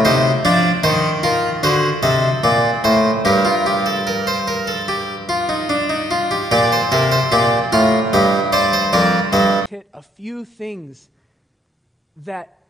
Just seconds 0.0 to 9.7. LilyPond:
<<
  \new Staff \with { instrumentName = "Harpsichord" } { \time 4/4 \key g \minor \tempo 4 = 74 << { c''8 d''8 c''8 bes'8 c''8 ees''8 d''8 c''8 | bes'2.~ bes'8 r8 | d''16 c''16 bes'16 c''16 d''8 f''8 ees''8 d''16 c''16 d''8 ees''8 | } \\ { ees'8 d'8 ees'8 f'8 fis'8 a'4. | g'16 f'16 g'16 a'16 bes'16 c''16 bes'16 a'16 g'8 f'16 ees'16 d'16 ees'16 f'16 g'16 | g'8 a'8 g'8 f'8 g'8 c''8 bes'8 a'8 | } >> }
  \new Staff \with { instrumentName = "Harpsichord" } { \clef bass \time 4/4 \key g \minor c8 f8 ees4 d8 c8 bes,8 a,8 | g,2.~ g,8 r8 | bes,8 c8 bes,8 a,8 g,4 f,8 g,8 | }
>>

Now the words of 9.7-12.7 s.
hit a few things that